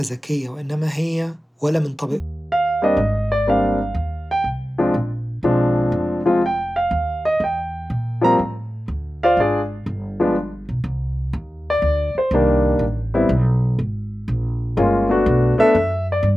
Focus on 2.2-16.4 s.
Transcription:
Already playing: D#2
2.52 F5
2.82 G3 A#3 C4 D4 D#5
2.97 G#1
3.32 D5
3.47 G3 A#3 C4 D4 F5
3.95 D#2
4.31 G5
4.44 C2
4.78 F3 G#3 C4 D4
4.94 A#1
5.43 B1 F3 G#3 C4 D4
5.92 F1
6.26 F3 G#3 C4 F4
6.46 G5
6.76 F5
6.91 D#2
7.25 D#5
7.40 E2 G5
7.90 A#2
8.21 F3 G3 A#3 C4 A#5
8.39 A2
8.88 D2
9.23 F4 C5 D5 F5
9.37 G#1 D4 F4 G#4 D5
9.86 G1
10.20 F3 G#3 B3 D4
10.69 B1
10.84 C2
11.33 D#2
11.70 D5
11.82 D2
12.15 C5, muted upright bass stroke
12.31 C2 D#3 G3 A#3 D4
12.79 A1
13.14 G3 B3 C4 E4
13.29 B1
13.79 G#1
14.28 A#1
14.77 G1 G#3 A#3 C#4 F4
15.09 A3 B3 D4 F#4
15.26 B1
15.58 A3 B3 D4 A4 E5, muted upright bass stroke
15.75 F#2
16.12 D5
16.23 G2

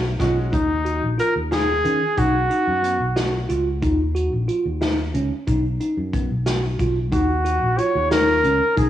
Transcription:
Already playing: B1
0.19 B1 G#3 C#4 F4 F#4 C#5, kick, snare, closed hi-hat
0.52 D#2 D#4, kick, closed hi-hat
0.85 F#4, closed hi-hat
1.02 A#1
1.18 F4 A#4, closed hi-hat
1.36 D#2
1.51 D#4 G#4, snare, closed hi-hat
1.84 D#3 C#4, closed hi-hat
2.17 B1 D#4 F#4, kick, closed hi-hat
2.50 D#4, closed hi-hat
2.67 F#2
2.83 B3, closed hi-hat
3.00 B1
3.16 F#4, snare, closed hi-hat
3.49 C#2 F4, closed hi-hat
3.82 D#2 D#4, kick, closed hi-hat
4.15 F#4, closed hi-hat
4.32 A#1
4.48 F4, closed hi-hat
4.65 D#2
4.81 D#4, snare, closed hi-hat
5.14 C#2 C#4, closed hi-hat
5.47 B1 D#4, kick, closed hi-hat
5.80 D#4, closed hi-hat
5.97 F#2
6.13 B3, kick, closed hi-hat
6.30 B1
6.46 F#4, snare, closed hi-hat
6.79 B1 F4, kick, closed hi-hat
7.12 D#2 D#4 F#4, kick, closed hi-hat
7.45 F#4, closed hi-hat
7.62 A#1
7.78 F4 C#5, closed hi-hat
7.95 D#2
8.11 D#4 A#4, snare, closed hi-hat
8.44 C#2 C#4, closed hi-hat
8.77 B1 D#4 G#4, kick, closed hi-hat

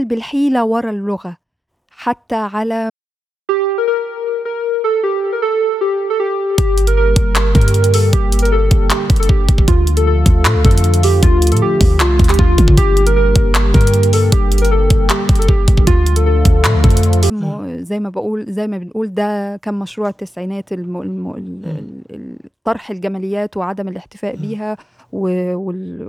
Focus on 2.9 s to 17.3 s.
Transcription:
3.49 G4
3.78 A#4
3.87 A#4
4.45 A#4
4.84 A4
5.03 G4
5.33 A#4
5.42 A4
5.81 G4
6.10 A4
6.20 G4
6.58 G1 D3 G3 A#3 G4, kick, closed hi-hat
6.78 closed hi-hat
6.87 A#4, closed hi-hat
6.97 A#4
7.16 G1, kick, closed hi-hat
7.35 clap, closed hi-hat
7.55 G2 A#4, kick, closed hi-hat
7.61 closed hi-hat
7.68 closed hi-hat
7.74 closed hi-hat
7.84 closed hi-hat
7.94 A4, open hi-hat
8.13 G1 G4, kick, closed hi-hat
8.32 closed hi-hat
8.39 A#4, closed hi-hat
8.45 closed hi-hat
8.52 A4
8.71 G1, kick, closed hi-hat
8.90 G4, clap, closed hi-hat
9.10 G1, kick, closed hi-hat
9.16 A4, closed hi-hat
9.23 closed hi-hat
9.29 G1 G4, kick
9.49 G1, kick, closed hi-hat
9.58 kick
9.68 D2 F3 A3 F4, kick, closed hi-hat
9.87 closed hi-hat
9.97 A4, closed hi-hat
10.07 A4
10.26 D2, kick, closed hi-hat
10.45 A2, clap, closed hi-hat
10.55 D2
10.65 F2 A4, kick, closed hi-hat
10.71 closed hi-hat
10.78 closed hi-hat
10.84 closed hi-hat
10.94 closed hi-hat
11.03 G4, open hi-hat
11.23 D2 F4, kick, closed hi-hat
11.42 closed hi-hat
11.47 closed hi-hat
11.52 A2 A4, closed hi-hat
11.57 closed hi-hat
11.62 G4
11.81 D2, kick, open hi-hat
12.00 C2 F4, clap, closed hi-hat
12.19 D2, kick, closed hi-hat
12.24 closed hi-hat
12.29 G4, clap, closed hi-hat
12.34 closed hi-hat
12.39 D2 F4, kick
12.58 D3, kick, closed hi-hat
12.68 kick
12.77 G1 G3 A#3 G4, kick, closed hi-hat
12.97 closed hi-hat
13.06 A#4, closed hi-hat
13.16 A#4
13.36 G1, kick, closed hi-hat
13.55 clap, closed hi-hat
13.74 G2 A#4, kick, closed hi-hat
13.81 closed hi-hat
13.87 closed hi-hat
13.94 closed hi-hat
14.03 closed hi-hat
14.13 A4, open hi-hat
14.32 G1 G4, kick, closed hi-hat
14.52 closed hi-hat
14.58 A#4, closed hi-hat
14.65 closed hi-hat
14.71 A4
14.90 G1, kick, closed hi-hat
15.10 G4, clap, closed hi-hat
15.29 G1, kick, closed hi-hat
15.35 A4, closed hi-hat
15.42 closed hi-hat
15.49 G1 G4, kick
15.68 G1, kick, closed hi-hat
15.77 kick
15.87 D2 D3 F3 A3 F4, kick, closed hi-hat
16.06 closed hi-hat
16.16 A4, closed hi-hat
16.26 A4
16.45 D2, kick, closed hi-hat
16.64 A2, clap, closed hi-hat
16.74 D2
16.84 F2 A4, kick, closed hi-hat
16.90 closed hi-hat
16.97 closed hi-hat
17.03 closed hi-hat
17.13 closed hi-hat
17.23 G4, open hi-hat

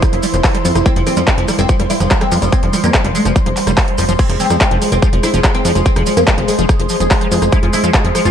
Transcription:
Already playing: E3 E4 C5 C6
0.02 F3, kick, cross-stick, closed hi-hat, cabasa
0.13 F1 F3, closed hi-hat
0.23 G3, open hi-hat, cabasa
0.34 F1 F3, cross-stick, closed hi-hat, cabasa
0.44 F3, kick, clap, open hi-hat, cabasa
0.55 G3, cross-stick, closed hi-hat
0.65 F2 F3, open hi-hat, cabasa
0.75 F1 F3, cross-stick, closed hi-hat, cabasa
0.86 G3 C4, kick, closed hi-hat, cabasa
0.96 F1 F3, closed hi-hat
1.07 F3 C4, cross-stick, open hi-hat, cabasa
1.17 F2 F3 G3, closed hi-hat, cabasa
1.27 F3 C4, kick, cross-stick, clap, closed hi-hat, cabasa
1.38 F1 F3, closed hi-hat
1.48 F3 G3, cross-stick, open hi-hat, cabasa
1.59 F1 F3 C4, closed hi-hat, cabasa
1.69 F3, kick, closed hi-hat, cabasa
1.80 F1 F3 G3, cross-stick, closed hi-hat
1.90 F3 E4, open hi-hat, cabasa
2.00 F1 F3, cross-stick, closed hi-hat, cabasa
2.11 F3 G3, kick, clap, closed hi-hat, cabasa
2.21 F3 C4, cross-stick, closed hi-hat
2.32 F2 F3, open hi-hat, cabasa
2.42 F1 F3 G3, closed hi-hat, cabasa
2.52 F3 C4, kick, cross-stick, closed hi-hat, cabasa
2.63 F1 F3, closed hi-hat
2.73 F3 G3, cross-stick, open hi-hat, cabasa
2.84 F2 F3 A#3, closed hi-hat, cabasa
2.94 F3, kick, cross-stick, clap, closed hi-hat, cabasa
3.05 F1 F3 G3, closed hi-hat
3.15 F3 G#3, open hi-hat, cabasa
3.25 F1 F3, cross-stick, closed hi-hat, cabasa
3.36 G3, kick, closed hi-hat, cabasa
3.46 F1 F3, cross-stick, closed hi-hat
3.57 clap, open hi-hat, cabasa
3.67 F1 G3, cross-stick, closed hi-hat, cabasa
3.77 F3, kick, clap, open hi-hat, cabasa
3.88 closed hi-hat
3.98 F1 F3, cross-stick, open hi-hat, cabasa
4.09 F1 F3, closed hi-hat, cabasa
4.19 F3 G#3 C4 G#4, kick, closed hi-hat, crash, cabasa
4.29 F1 F3, cross-stick, closed hi-hat
4.40 F3 C4, open hi-hat, cabasa
4.50 F2 F3, cross-stick, closed hi-hat, cabasa
4.61 F3 C4, kick, clap, closed hi-hat, cabasa
4.71 F1 F3, closed hi-hat
4.82 F3, cross-stick, open hi-hat, cabasa
4.92 F1 F3 C4, closed hi-hat, cabasa
5.02 F3, kick, cross-stick, closed hi-hat, cabasa
5.13 F1 F3, closed hi-hat
5.23 F3 E4, cross-stick, open hi-hat, cabasa
5.34 F1 F3, closed hi-hat, cabasa
5.44 F3, kick, clap, closed hi-hat, cabasa
5.55 F3 C4, cross-stick, closed hi-hat
5.65 F2 F3, open hi-hat, cabasa
5.75 F1 F3, cross-stick, closed hi-hat, cabasa
5.86 F3 C4, kick, closed hi-hat, cabasa
5.96 F1 F3, cross-stick, closed hi-hat
6.06 F3, open hi-hat, cabasa
6.17 F2 F3 A#3, closed hi-hat, cabasa
6.27 F3, kick, cross-stick, clap, closed hi-hat, cabasa
6.38 F1 F3, closed hi-hat
6.48 F3 G#3, open hi-hat, cabasa
6.58 F1 F3, closed hi-hat, cabasa
6.69 kick, cross-stick, closed hi-hat, cabasa
6.79 F1 F3, closed hi-hat
6.89 F3, open hi-hat, cabasa
7.00 F1 F3, cross-stick, closed hi-hat, cabasa
7.11 F3, kick, clap, open hi-hat, cabasa
7.21 F3, cross-stick, closed hi-hat
7.32 F2 F3, open hi-hat, cabasa
7.42 F1 F3, cross-stick, closed hi-hat, cabasa
7.52 F3 E4, kick, closed hi-hat, cabasa
7.63 F1 F3, closed hi-hat
7.73 F3 E4, cross-stick, open hi-hat, cabasa
7.84 F2 F3, closed hi-hat, cabasa
7.94 F3, kick, cross-stick, clap, closed hi-hat, cabasa
8.04 F1 F3, closed hi-hat
8.15 F3, cross-stick, open hi-hat, cabasa
8.25 F1 F3 F4, closed hi-hat, cabasa

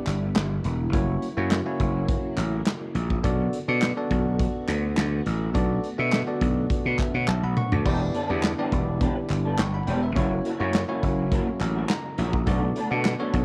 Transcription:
Already playing: D3 G3 B3 D4 E4 G4 D5
0.07 G1, clap, closed hi-hat
0.35 G1, snare, clap, closed hi-hat
0.64 E1, closed hi-hat
0.93 F#1 C#3 F#3 A#3 C#4 E4 F#4 C#5, kick, closed hi-hat
1.22 closed hi-hat
1.37 F#2 A#3 C#4 E4 F#4 C#5
1.51 snare, clap, closed hi-hat
1.66 A#3 C#4 E4 F#4 C#5
1.80 F#1, kick, closed hi-hat
2.09 kick, closed hi-hat
2.37 A1, clap, closed hi-hat
2.66 snare, clap, closed hi-hat
2.95 A#1, closed hi-hat
3.10 kick
3.23 B1 D3 A3 B3 D4 F#4 A4 D5, kick, closed hi-hat
3.53 closed hi-hat
3.68 B2 B3 D4 F#4 A4 D5
3.82 snare, clap, closed hi-hat
3.97 B3 D4 F#4 A4 D5
4.11 B1, kick, closed hi-hat
4.39 kick, closed hi-hat
4.68 D2, clap, closed hi-hat
4.97 D2, snare, clap, closed hi-hat
5.26 A1, closed hi-hat
5.54 B1 B3 D4 F#4 A4 D5, kick, closed hi-hat
5.84 closed hi-hat
5.98 B2 B3 D4 F#4 A4 E5
6.12 snare, clap, closed hi-hat
6.27 B3 D4 F#4 A4 D5
6.41 B1, kick, closed hi-hat
6.70 kick, closed hi-hat
6.85 B2
6.99 B4 E5, kick, clap, closed hi-hat
7.14 B2 C#5 F#5
7.28 B1 E5 A5, clap, high tom
7.43 B1 F#5 B5
7.57 F#5 C#6, mid tom
7.72 D2 A5 D6, floor tom
7.85 E1 G3 B3 D4 E4 G4 D5, kick, crash
8.01 muted clean electric guitar stroke
8.14 B3 D4 A4, closed hi-hat
8.29 E2 B3 D4 E4 G4 D5
8.43 muted clean electric guitar stroke, snare, clap, closed hi-hat
8.58 B3 D4 E4 G4 D5
8.72 E1, muted clean electric guitar stroke, kick, closed hi-hat
8.87 muted clean electric guitar stroke
9.01 B3 D4 G4, kick, closed hi-hat
9.16 muted clean electric guitar stroke
9.29 G1, muted clean electric guitar stroke, clap, closed hi-hat
9.45 B3 D4 A4
9.58 G1 G5 C#6, snare, clap, closed hi-hat
9.74 F#5 B5, muted clean electric guitar stroke
9.87 E1 B3 D4 G4 D5 G5, closed hi-hat
10.02 B4 E5, muted clean electric guitar stroke
10.15 F#1 C#3 F#3 A#3 C#4 E4 F#4 C#5, kick, closed hi-hat
10.31 muted clean electric guitar stroke
10.45 A#3 E4 F#4, closed hi-hat
10.60 F#2 A#3 C#4 E4 F#4 C#5
10.74 muted clean electric guitar stroke, snare, clap, closed hi-hat
10.88 A#3 C#4 E4 F#4 C#5
11.03 F#1, muted clean electric guitar stroke, kick, closed hi-hat
11.18 muted clean electric guitar stroke
11.31 A#3 E4 F#4, kick, closed hi-hat
11.47 muted clean electric guitar stroke
11.60 A1, muted clean electric guitar stroke, clap, closed hi-hat
11.75 A#3 E4 F#4
11.89 A#5, snare, clap, closed hi-hat
12.04 muted clean electric guitar stroke
12.18 A#1 A#3 E4 F#4, closed hi-hat
12.33 muted clean electric guitar stroke, kick
12.46 B1 D3 A3 B3 D4 F#4 A4 D5, kick, closed hi-hat
12.62 muted clean electric guitar stroke
12.76 A3 D4 A4, closed hi-hat
12.91 B2 A3 B3 D4 F#4 A4 D5
13.05 muted clean electric guitar stroke, snare, clap, closed hi-hat
13.19 A3 B3 D4 F#4 A4 C#5
13.34 B1, muted clean electric guitar stroke, kick, closed hi-hat

